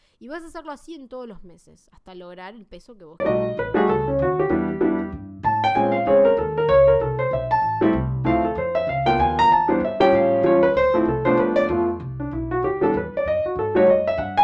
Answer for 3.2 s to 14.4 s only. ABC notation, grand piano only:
X:1
M:4/4
L:1/8
Q:"Swing" 1/4=192
K:Ephr
V:1 name="Grand piano"
[d^d]2 B _A =A _D ^F G- | G4 z2 a g | _a f _d _B =A B d B | A c e a3 z2 |
f A c e f g _a _b | a c e g f2 ^c B | c z A c B d z2 | z D E ^F G A B d |
^d ^F A ^c d e ^f ^g |]
V:2 name="Grand piano"
[G,A,^D^F] z2 [G,A,DF] z4 | [G,B,DE] z [G,B,DE] z4 z | [_A,C_DF] z [A,CD_A] z4 z | z4 z [G,A,CE] z2 |
[F,A,CE] z4 [F,_B,_CF]3 | z [E,G,B,D] z [F,G,_DG]3 [F,G,^CF] z | z [F,A,CE] z [F,A,B,D]3 [F,A,B,F] z | z4 z [E,G,B,D] z2 |
z3 [G,A,^D^F] z4 |]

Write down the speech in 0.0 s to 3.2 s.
Y vas a hacerlo así en todos los meses, hasta lograr el peso que vos